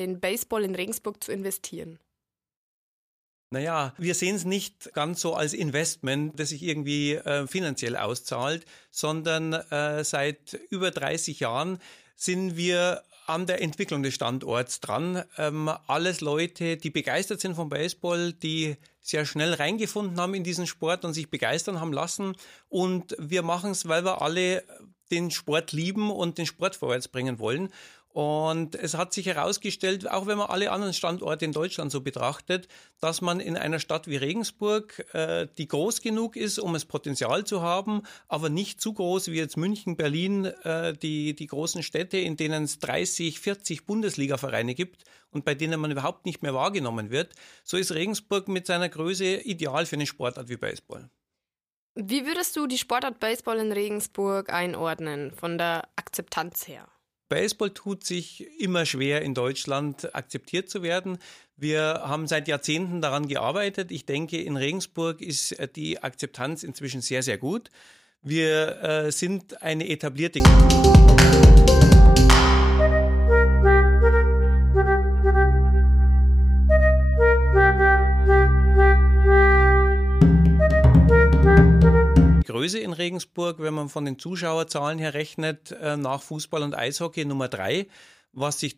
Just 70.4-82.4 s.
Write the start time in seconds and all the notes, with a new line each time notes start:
70.45 C#2 C4, kick, clap, closed hi-hat, muted conga, high conga
70.60 closed hi-hat
70.69 open hi-hat, tambourine, muted conga
70.84 C#2 G4, closed hi-hat, tambourine
70.94 kick, closed hi-hat, tambourine, muted conga
71.08 C4, closed hi-hat, low conga
71.19 C#2, clap, open hi-hat, tambourine, high conga
71.32 A#4, closed hi-hat, tambourine, muted conga
71.43 kick, closed hi-hat, tambourine, low conga
71.57 C#2, closed hi-hat, muted conga
71.68 C5, open hi-hat, tambourine
71.81 closed hi-hat, tambourine, muted conga, high conga, low conga
71.92 C#2 G4, kick, closed hi-hat, tambourine
72.05 muted conga
72.16 G#1 C4, open hi-hat, tambourine, high conga, low conga
72.30 clap, closed hi-hat, tambourine
72.41 C2
72.79 D#5
72.90 D#5
73.28 A#4
73.63 G4
74.01 A#4
74.12 A#4
74.74 G4
74.85 G4
75.23 G4
75.33 G4
76.69 D#5
76.80 D#5
77.18 A#4
77.53 G4
77.77 G4
78.26 G4
78.75 G4
79.24 G4
80.21 C#2, muted conga, high conga
80.45 muted conga
80.60 D#5
80.70 D#5, muted conga
80.84 low conga
80.95 high conga
81.08 A#4, muted conga
81.33 muted conga
81.43 G4, high conga
81.57 muted conga, high conga, low conga
81.81 A#4, muted conga, high conga
81.92 A#4
82.16 muted conga, high conga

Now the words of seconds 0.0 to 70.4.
den Baseball in Regensburg zu investieren? Naja, wir sehen es nicht ganz so als Investment, das sich irgendwie äh, finanziell auszahlt, sondern äh, seit über 30 Jahren sind wir an der Entwicklung des Standorts dran. Ähm, alles Leute, die begeistert sind vom Baseball, die sehr schnell reingefunden haben in diesen Sport und sich begeistern haben lassen. Und wir machen es, weil wir alle den Sport lieben und den Sport vorwärts bringen wollen. Und es hat sich herausgestellt, auch wenn man alle anderen Standorte in Deutschland so betrachtet, dass man in einer Stadt wie Regensburg, äh, die groß genug ist, um es Potenzial zu haben, aber nicht zu groß wie jetzt München, Berlin, äh, die, die großen Städte, in denen es 30, 40 Bundesliga-Vereine gibt und bei denen man überhaupt nicht mehr wahrgenommen wird, so ist Regensburg mit seiner Größe ideal für eine Sportart wie Baseball. Wie würdest du die Sportart Baseball in Regensburg einordnen, von der Akzeptanz her? Baseball tut sich immer schwer in Deutschland akzeptiert zu werden. Wir haben seit Jahrzehnten daran gearbeitet. Ich denke, in Regensburg ist die Akzeptanz inzwischen sehr, sehr gut. Wir äh, sind eine etablierte